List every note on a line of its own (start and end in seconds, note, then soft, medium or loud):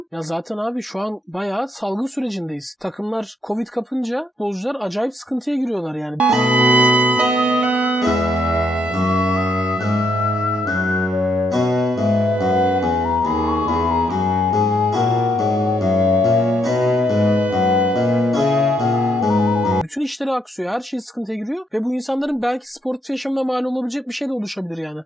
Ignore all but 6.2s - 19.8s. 6.20 6.32 B3 medium
6.20 6.35 G#5 medium
6.20 6.33 C#6 medium
6.29 8.00 A3 soft
6.29 7.19 B3 medium
6.29 8.01 D#4 soft
6.29 7.21 B5 loud
6.34 7.15 B2 medium
6.34 7.18 B2 medium
6.34 8.08 D#6 medium
7.19 8.08 B3 medium
7.19 8.02 B3 medium
7.19 7.65 D#5 medium
7.63 8.06 F#5 medium
8.02 8.89 G#3 soft
8.02 8.89 B3 soft
8.02 11.50 E4 soft
8.06 8.93 E2 medium
8.06 8.90 E2 soft
8.06 10.64 E5 medium
8.06 8.66 E6 medium
8.94 9.79 F#2 medium
8.94 9.77 F#2 soft
8.94 9.38 C#6 medium
9.37 9.80 D#6 medium
9.80 10.66 G#2 medium
9.80 10.64 G#2 soft
9.80 10.69 E6 medium
9.80 9.85 F#6 medium
10.67 11.50 F#2 soft
10.67 11.53 F#2 medium
10.67 11.10 F#6 medium
11.10 11.55 C#5 medium
11.52 11.94 B2 soft
11.52 11.95 B2 soft
11.52 14.91 B3 soft
11.52 14.92 F#4 soft
11.52 13.22 B4 medium
11.52 11.97 D#5 medium
11.97 12.37 G#2 soft
11.97 12.40 G#2 medium
11.97 12.39 E5 medium
12.40 12.85 F#2 soft
12.40 12.79 F#2 soft
12.40 12.81 F#5 medium
12.82 13.22 E2 soft
12.82 13.25 E2 soft
12.82 13.06 G#5 medium
13.05 13.27 A#5 medium
13.25 13.64 D#2 soft
13.25 13.67 D#2 medium
13.25 14.12 G#4 medium
13.25 13.50 B5 medium
13.48 13.69 C#6 medium
13.68 14.10 E2 soft
13.68 14.07 E2 soft
13.68 13.92 B5 medium
13.91 14.10 A#5 medium
14.10 14.55 F#2 soft
14.10 14.49 F#2 soft
14.10 14.53 F#4 soft
14.10 14.97 G#5 medium
14.53 14.95 G#2 soft
14.53 14.92 G#2 soft
14.53 14.98 G#4 soft
14.93 15.35 A#2 soft
14.93 15.38 A#2 medium
14.93 16.61 E4 soft
14.93 16.62 F#4 soft
14.93 15.81 F#5 medium
14.97 15.40 A#4 medium
15.39 15.83 G#2 soft
15.39 15.78 G#2 soft
15.39 16.69 C#5 medium
15.81 16.24 F#2 medium
15.81 16.20 F#2 soft
15.81 16.40 E5 medium
16.24 16.66 A#2 soft
16.24 16.63 A#2 soft
16.64 17.06 B2 soft
16.64 17.09 B2 medium
16.64 18.32 D#4 soft
16.64 18.33 B4 soft
16.64 18.37 B4 medium
16.64 17.51 D#5 medium
17.10 17.48 G#2 soft
17.10 17.52 G#2 medium
17.52 17.94 F#2 medium
17.52 17.91 F#2 soft
17.52 17.94 F#5 medium
17.95 18.37 A#2 medium
17.95 18.34 A#2 soft
17.95 18.40 D#5 medium
18.33 19.81 C#4 soft
18.33 19.81 E4 soft
18.33 19.81 G#4 soft
18.38 18.79 C#3 medium
18.38 18.76 C#3 soft
18.38 19.21 G#4 medium
18.38 18.79 E5 medium
18.80 19.19 A#2 soft
18.80 19.22 A#2 soft
18.80 19.24 F#5 medium
19.22 19.62 G#2 soft
19.22 19.65 G#2 medium
19.22 19.81 B4 medium
19.22 19.31 G#5 medium
19.30 19.40 A#5 medium
19.39 19.48 G#5 medium
19.47 19.57 A#5 medium
19.55 19.65 G#5 medium
19.63 19.81 F#2 soft
19.63 19.81 F#2 medium
19.63 19.73 A#5 medium
19.72 19.81 G#5 medium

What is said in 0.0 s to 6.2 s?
Ya zaten abi şu an bayağı salgın sürecindeyiz. Takımlar Covid kapınca futbolcular acayip sıkıntıya giriyorlar yani.